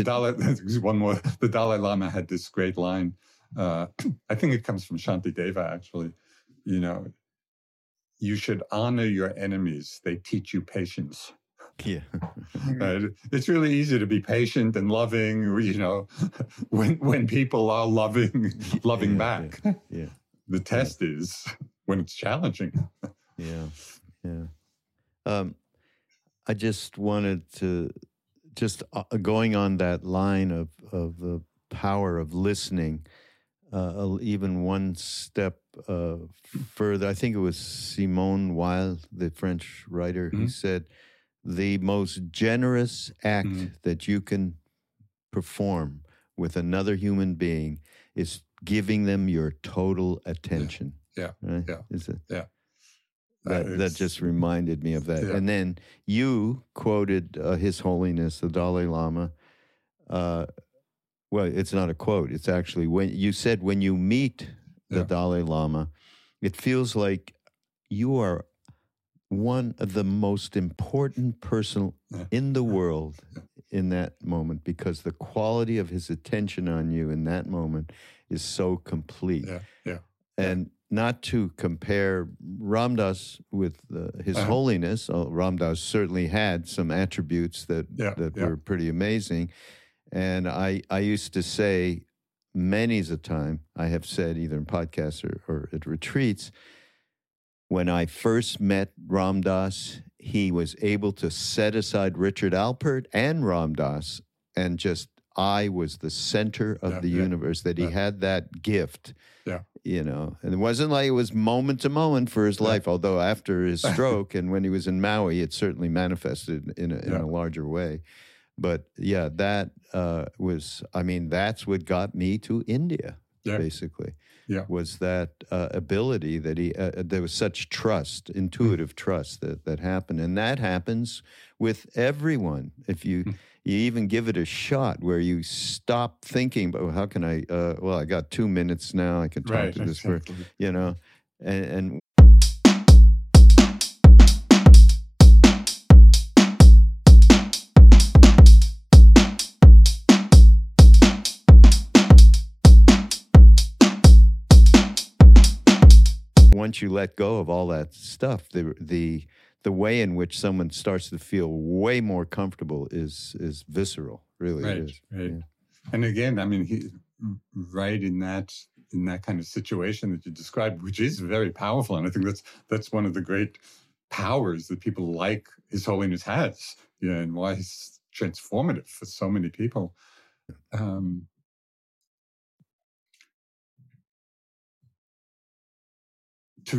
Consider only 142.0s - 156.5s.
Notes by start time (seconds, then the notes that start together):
142.18 kick
142.42 open hi-hat
142.65 snare
142.88 kick, open hi-hat
143.35 kick, open hi-hat
143.50 open hi-hat
143.58 snare
143.81 open hi-hat
144.04 kick
144.20 snare
144.28 open hi-hat
144.51 snare
144.66 kick
144.74 open hi-hat
144.89 open hi-hat
145.21 kick, open hi-hat
145.44 snare
145.67 open hi-hat
145.90 kick
146.14 open hi-hat
146.37 snare
146.60 kick, open hi-hat
147.07 kick, open hi-hat
147.22 open hi-hat
147.30 snare
147.53 open hi-hat
147.77 kick
147.92 snare
148.00 open hi-hat
148.15 kick
148.23 snare
148.38 kick
148.46 open hi-hat
148.62 open hi-hat
148.93 kick, open hi-hat
149.16 snare
149.39 open hi-hat
149.63 kick
149.86 open hi-hat
150.09 snare
150.32 kick, open hi-hat
150.79 kick, open hi-hat
150.94 open hi-hat
151.02 snare
151.25 open hi-hat
151.49 kick
151.64 snare
151.72 open hi-hat
151.95 snare
152.10 kick
152.18 open hi-hat
152.34 open hi-hat
152.65 kick, open hi-hat
152.88 snare
153.11 open hi-hat
153.35 kick
153.58 open hi-hat
153.81 snare
154.04 kick, open hi-hat
154.51 kick, open hi-hat
154.66 open hi-hat
154.74 snare
154.97 open hi-hat
155.21 kick
155.36 snare
155.44 open hi-hat
155.67 snare
155.82 kick
155.90 open hi-hat
156.06 open hi-hat
156.37 kick, open hi-hat